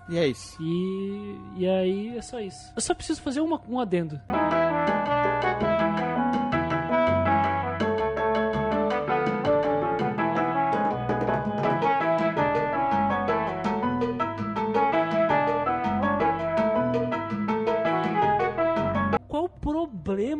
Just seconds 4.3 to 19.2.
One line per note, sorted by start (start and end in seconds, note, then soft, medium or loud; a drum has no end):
4.30 5.00 E2 medium
4.30 4.48 E3 medium
4.30 4.51 D#4 loud
4.30 4.48 E4 medium
4.30 4.48 E5 medium
4.30 high bongo soft
4.30 high conga medium
4.51 4.81 E3 medium
4.51 4.81 E4 medium
4.51 4.72 E4 loud
4.51 4.81 E5 medium
4.51 high bongo medium
4.51 high conga soft
4.51 high timbale medium
4.69 5.06 D4 loud
4.69 high conga soft
4.87 5.17 G#3 medium
4.87 5.18 G#4 medium
4.87 5.18 B4 medium
4.87 high bongo medium
4.87 high conga loud
4.87 high timbale medium
5.05 5.57 B1 loud
5.05 5.40 D4 loud
5.05 high bongo soft
5.05 high conga soft
5.05 high timbale medium
5.24 5.39 G#3 medium
5.24 5.39 G#4 medium
5.24 5.40 B4 medium
5.24 high bongo medium
5.24 high conga soft
5.42 5.72 G#3 medium
5.42 5.51 F#4 loud
5.42 5.73 G#4 medium
5.42 5.73 B4 medium
5.42 high bongo soft
5.42 high conga soft
5.42 high timbale loud
5.60 6.46 E2 medium
5.60 5.87 E4 loud
5.60 high bongo soft
5.60 low bongo medium
5.60 high conga medium
5.60 high timbale medium
5.60 low timbale medium
5.79 6.09 E3 medium
5.79 6.09 E4 medium
5.79 6.10 E5 medium
5.79 high bongo soft
5.79 high conga medium
5.79 high timbale medium
5.97 6.15 B3 loud
5.97 high bongo medium
5.97 high timbale medium
6.15 6.45 B3 medium
6.15 6.51 C#4 medium
6.15 6.46 B4 medium
6.15 high conga soft
6.33 high bongo medium
6.33 high conga loud
6.33 high timbale medium
6.52 7.03 E2 medium
6.52 6.67 E3 medium
6.52 6.67 E4 medium
6.52 6.68 E5 medium
6.52 high bongo soft
6.52 high conga soft
6.52 low conga medium
6.52 high timbale medium
6.70 6.85 E3 medium
6.70 6.86 E4 medium
6.70 6.86 E5 medium
6.70 high bongo medium
6.70 high conga soft
6.70 low conga medium
6.70 high timbale medium
6.88 7.19 B3 medium
6.88 7.24 E4 loud
6.88 7.19 B4 medium
6.88 high bongo soft
6.88 high conga soft
7.07 7.92 F#2 medium
7.07 high bongo soft
7.07 low bongo medium
7.07 high conga medium
7.07 high timbale medium
7.25 7.40 E3 medium
7.25 7.60 C#4 loud
7.25 7.40 E4 medium
7.25 7.40 E5 medium
7.25 high bongo soft
7.25 high conga medium
7.44 7.74 E3 medium
7.44 7.74 E4 medium
7.44 7.74 E5 medium
7.44 high bongo medium
7.44 high conga soft
7.44 high timbale medium
7.62 7.71 B3 medium
7.62 high conga soft
7.80 8.10 A3 medium
7.80 7.98 A3 medium
7.80 8.10 A4 medium
7.80 8.10 C#5 medium
7.80 high bongo medium
7.80 high conga loud
7.80 high timbale loud
7.98 8.49 C#2 medium
7.98 8.08 A3 medium
7.98 high bongo soft
7.98 high conga soft
7.98 high timbale medium
8.16 8.31 A3 medium
8.16 8.51 A3 loud
8.16 8.31 A4 medium
8.16 8.32 C#5 medium
8.16 high bongo medium
8.16 high conga soft
8.35 8.65 A3 medium
8.35 8.65 A4 medium
8.35 8.65 C#5 medium
8.35 high bongo soft
8.35 high conga soft
8.35 high timbale medium
8.53 9.39 D2 loud
8.53 8.88 A3 loud
8.53 high bongo soft
8.53 low bongo medium
8.53 high conga medium
8.53 high timbale medium
8.71 9.01 D3 medium
8.71 9.01 D4 medium
8.71 9.01 D5 medium
8.71 high bongo soft
8.71 high conga medium
8.71 high timbale medium
8.90 8.99 B3 loud
8.90 high bongo medium
8.90 high conga soft
8.90 high timbale medium
9.07 9.38 F3 medium
9.07 9.46 B3 loud
9.07 9.38 F4 medium
9.07 9.38 A4 medium
9.07 high conga soft
9.26 high bongo medium
9.26 high conga loud
9.26 high timbale medium
9.45 9.96 A1 medium
9.45 9.60 D3 medium
9.45 9.65 D4 medium
9.45 9.60 D4 medium
9.45 9.60 D5 medium
9.45 high bongo soft
9.45 high conga soft
9.45 low conga medium
9.45 high timbale loud
9.63 9.78 D3 medium
9.63 9.81 C#4 loud
9.63 9.79 D4 medium
9.63 9.79 D5 medium
9.63 high bongo medium
9.63 high conga soft
9.63 low conga medium
9.63 high timbale medium
9.81 10.11 F3 medium
9.81 9.98 C#4 loud
9.81 10.11 F4 medium
9.81 10.12 A4 medium
9.81 high bongo soft
9.81 high conga soft
9.99 10.85 E1 medium
9.99 10.09 B3 loud
9.99 high bongo soft
9.99 low bongo medium
9.99 high conga medium
9.99 high timbale medium
9.99 low timbale medium
10.18 10.33 E3 medium
10.18 10.37 A3 medium
10.18 10.33 E4 medium
10.18 10.33 E5 medium
10.18 high bongo soft
10.18 high conga medium
10.35 10.66 E3 medium
10.35 10.54 B3 loud
10.35 10.66 E4 medium
10.35 10.67 E5 medium
10.35 high bongo medium
10.35 high conga soft
10.35 high timbale medium
10.55 10.93 C#4 medium
10.55 high conga soft
10.72 11.02 G#3 medium
10.72 11.03 G#4 medium
10.72 11.03 B4 medium
10.72 high bongo medium
10.72 high conga loud
10.72 high timbale medium
10.85 high bongo medium
10.91 11.42 B1 medium
10.91 11.27 B3 medium
10.91 high conga soft
10.91 low timbale medium
11.09 11.24 G#3 medium
11.09 11.24 G#4 medium
11.09 11.24 B4 medium
11.09 high bongo loud
11.09 high conga soft
11.09 low timbale medium
11.21 high bongo loud
11.27 11.57 G#3 medium
11.27 11.36 A3 medium
11.27 11.57 G#4 medium
11.27 11.58 B4 medium
11.27 high conga soft
11.27 low timbale medium
11.34 low bongo medium
11.45 12.31 A1 medium
11.45 11.72 G#3 medium
11.45 high conga medium
11.58 low bongo loud
11.63 11.79 E3 medium
11.63 11.79 E4 medium
11.63 11.79 E5 medium
11.63 high conga medium
11.63 low timbale loud
11.70 low bongo loud
11.82 12.00 C#4 loud
11.82 cowbell loud
11.82 high conga soft
11.82 low agogo loud
12.00 12.30 E3 medium
12.00 12.30 E4 medium
12.00 12.18 E4 loud
12.00 12.30 E5 medium
12.00 high conga soft
12.00 low agogo medium
12.18 12.28 E4 loud
12.18 cowbell medium
12.18 high conga loud
12.36 12.88 E1 medium
12.36 12.66 G#3 medium
12.36 12.76 D4 loud
12.36 12.67 G#4 medium
12.36 12.67 G#5 medium
12.36 high conga soft
12.36 low conga medium
12.36 low agogo loud
12.55 cowbell loud
12.55 high conga soft
12.55 low conga medium
12.55 low agogo medium
12.72 13.12 C#4 loud
12.72 13.03 E4 medium
12.72 13.03 E5 medium
12.72 13.03 E6 medium
12.72 high conga soft
12.91 13.77 F#1 medium
12.91 cowbell medium
12.91 high conga medium
12.91 low agogo loud
13.09 13.29 B3 medium
13.09 13.24 C#4 medium
13.09 13.25 C#5 medium
13.09 13.25 C#6 medium
13.09 high conga medium
13.09 low agogo medium
13.28 13.58 E3 medium
13.28 13.49 A3 loud
13.28 13.58 E4 medium
13.28 13.58 E5 medium
13.28 cowbell loud
13.28 high conga soft
13.47 14.20 F#3 medium
13.47 high conga soft
13.47 low agogo medium
13.64 13.79 A3 medium
13.64 13.80 A4 medium
13.64 13.80 A5 medium
13.64 cowbell medium
13.64 high conga loud
13.64 low agogo loud
13.82 14.17 E1 loud
13.82 14.12 B3 medium
13.82 14.13 B4 medium
13.82 14.13 B5 medium
13.82 high conga soft
14.01 cowbell loud
14.01 high conga soft
14.01 low agogo medium
14.19 14.36 G#1 medium
14.19 14.49 E4 medium
14.19 14.50 E5 medium
14.19 14.50 E6 medium
14.19 high conga soft
14.19 low agogo loud
14.38 15.23 A1 medium
14.38 cowbell medium
14.38 high conga medium
14.56 14.86 A3 medium
14.56 14.86 A4 medium
14.56 14.86 A5 medium
14.56 cowbell medium
14.56 high conga medium
14.56 low agogo medium
14.74 14.92 C#4 loud
14.74 cowbell loud
14.74 low agogo loud
14.92 15.22 E3 loud
14.92 15.22 E4 loud
14.92 15.01 E4 loud
14.92 15.23 E5 loud
14.92 high conga soft
14.92 low agogo medium
15.11 15.28 E4 loud
15.11 cowbell medium
15.11 high conga loud
15.29 15.80 E1 medium
15.29 15.59 G#3 medium
15.29 15.64 D4 loud
15.29 15.60 G#4 medium
15.29 15.60 G#5 medium
15.29 high conga soft
15.29 low conga medium
15.29 low agogo loud
15.47 cowbell loud
15.47 high conga soft
15.47 low agogo medium
15.66 16.05 B3 loud
15.66 15.96 E4 medium
15.66 15.96 E5 medium
15.66 15.96 E6 medium
15.66 high conga soft
15.84 16.69 F#1 medium
15.84 cowbell medium
15.84 high conga medium
15.84 low agogo loud
16.02 16.17 C#4 medium
16.02 16.21 D4 medium
16.02 16.18 C#5 medium
16.02 16.17 C#6 medium
16.02 high conga medium
16.02 low agogo medium
16.20 16.50 E3 medium
16.20 16.29 C#4 loud
16.20 16.50 E4 medium
16.20 16.50 E5 medium
16.20 cowbell loud
16.20 high conga soft
16.39 17.08 E4 loud
16.39 high conga soft
16.39 low agogo medium
16.57 16.72 A3 medium
16.57 16.72 A4 medium
16.57 16.72 A5 medium
16.57 cowbell medium
16.57 high conga loud
16.57 low agogo loud
16.75 17.09 E1 loud
16.75 17.05 B3 medium
16.75 17.05 B4 medium
16.75 17.05 B5 medium
16.75 high conga soft
16.94 cowbell loud
16.94 high conga soft
16.94 low agogo medium
17.11 17.42 E4 medium
17.11 17.42 E5 medium
17.11 17.42 E6 medium
17.11 high conga soft
17.11 low agogo loud
17.30 18.16 A1 medium
17.30 cowbell medium
17.30 high conga medium
17.48 17.78 A3 medium
17.48 17.78 A4 medium
17.48 17.78 A5 medium
17.48 cowbell medium
17.48 high conga medium
17.48 low agogo medium
17.67 17.90 E4 loud
17.67 cowbell loud
17.67 high conga soft
17.67 low agogo loud
17.85 18.15 E3 medium
17.85 18.15 E4 loud
17.85 18.15 E5 loud
17.85 high conga soft
17.85 low agogo medium
17.91 18.14 F#4 medium
18.04 cowbell medium
18.04 high conga loud
18.14 18.38 G#4 loud
18.21 18.72 E1 loud
18.21 18.51 G#3 medium
18.21 18.52 G#4 medium
18.21 18.52 G#5 medium
18.21 high conga soft
18.21 low conga medium
18.21 low agogo loud
18.39 18.47 F#4 loud
18.39 cowbell loud
18.39 high conga soft
18.39 low agogo medium
18.57 18.88 E4 medium
18.57 18.92 E4 loud
18.57 18.88 E5 medium
18.57 18.88 E6 medium
18.57 high conga soft
18.76 19.17 F#1 medium
18.76 cowbell medium
18.76 high conga medium
18.76 low timbale medium
18.76 low agogo loud
18.94 19.09 C#4 medium
18.94 19.10 C#5 medium
18.94 19.10 C#6 medium
18.94 high conga medium
18.94 low agogo medium
19.12 19.17 E3 medium
19.12 19.17 C#4 loud
19.12 19.17 E4 medium
19.12 19.17 E5 medium
19.12 cowbell loud
19.12 high conga soft